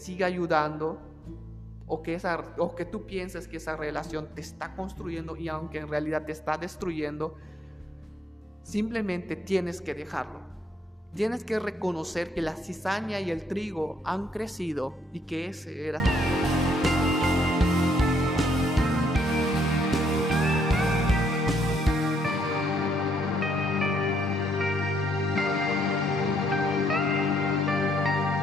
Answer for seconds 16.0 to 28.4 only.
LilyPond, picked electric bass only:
\new Staff \with { instrumentName = "Picked electric bass" } { \clef bass \time 4/4 \key g \minor \tempo 4 = 77 f,,8 f,,8 f,,8 f,,8 f,8 f,,8 f,,8 ees,8 | ees,8 ees,8 ees,8 ees,8 bes,,4 bes,,8 ees8 | r1 | r1 | }